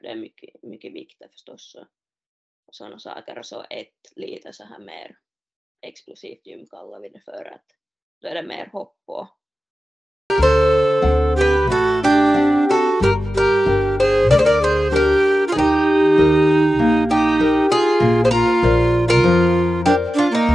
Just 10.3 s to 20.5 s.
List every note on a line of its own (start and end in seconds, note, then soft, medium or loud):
10.30 10.40 G4 medium
10.30 10.42 A#4 medium
10.38 10.81 D2 medium
10.38 11.01 D3 medium
10.38 11.33 A4 medium
10.43 11.40 C5 medium
11.02 11.68 D2 medium
11.02 11.55 C4 soft
11.02 11.55 D4 soft
11.02 11.55 F#5 soft
11.36 11.67 G4 medium
11.41 11.71 B4 medium
11.67 12.55 A1 medium
11.67 12.32 A3 medium
11.67 12.00 F#4 medium
11.72 12.01 A4 medium
12.03 12.65 D4 medium
12.03 12.71 G4 medium
12.34 12.88 C4 soft
12.34 12.88 D4 soft
12.34 12.88 F#5 soft
12.69 13.00 F#4 medium
12.69 13.03 A4 medium
13.00 13.44 G1 medium
13.00 13.65 G3 medium
13.00 13.10 G4 medium
13.00 13.12 A#4 medium
13.35 13.96 G4 medium
13.35 13.97 A#4 medium
13.66 14.31 G1 medium
13.66 14.17 D4 soft
13.66 14.18 A#4 soft
13.66 14.18 G5 soft
14.00 14.29 G#4 medium
14.00 14.30 C5 medium
14.29 15.13 D2 medium
14.29 14.91 D3 medium
14.29 14.37 A#4 medium
14.29 14.38 D5 medium
14.38 14.44 G#4 medium
14.38 14.45 C5 medium
14.44 14.61 A#4 medium
14.44 14.63 D5 medium
14.61 14.90 G#4 medium
14.61 14.95 C5 medium
14.91 15.43 D4 soft
14.91 15.44 G4 medium
14.91 15.43 G4 soft
14.91 15.43 A#4 medium
14.96 15.47 A#4 medium
15.48 15.55 F4 medium
15.52 16.16 D#3 medium
15.52 17.04 D#4 medium
15.52 15.58 G#4 medium
15.57 15.97 D#2 medium
15.57 17.10 G4 medium
16.18 16.78 D#2 medium
16.18 16.66 D#4 soft
16.18 16.66 G4 soft
16.18 16.67 A#4 soft
16.78 17.58 A#1 medium
16.78 17.38 A#3 medium
17.10 17.67 D#4 medium
17.10 17.71 G4 medium
17.39 17.89 D#4 soft
17.39 17.89 A#4 medium
17.39 17.89 G5 soft
17.70 18.21 F4 medium
17.70 18.25 G#4 medium
18.00 18.41 A#1 medium
18.00 18.60 A#3 medium
18.24 18.31 G#4 medium
18.24 18.30 C5 medium
18.31 19.05 F4 medium
18.31 19.09 A#4 medium
18.63 19.23 A#1 medium
18.63 19.12 A#4 soft
18.63 19.12 C5 soft
18.63 19.13 D5 medium
19.08 19.81 F4 medium
19.08 19.82 A#4 medium
19.23 20.04 F2 medium
19.23 19.84 F3 medium
19.86 19.93 D4 medium
19.86 19.94 G4 medium
19.86 20.36 A#4 soft
19.86 20.36 C5 soft
19.86 20.36 D5 medium
20.14 20.30 D4 medium
20.18 20.34 F4 medium
20.31 20.54 A#3 medium
20.31 20.54 D#4 medium
20.48 20.54 D#2 medium
20.48 20.54 D#3 medium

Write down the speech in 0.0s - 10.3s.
Det är mycket, mycket vikter förstås. Och, sådana saker. Och så ett lite så här mer explosivt gym kallar vi det för att då är det mer hopp och,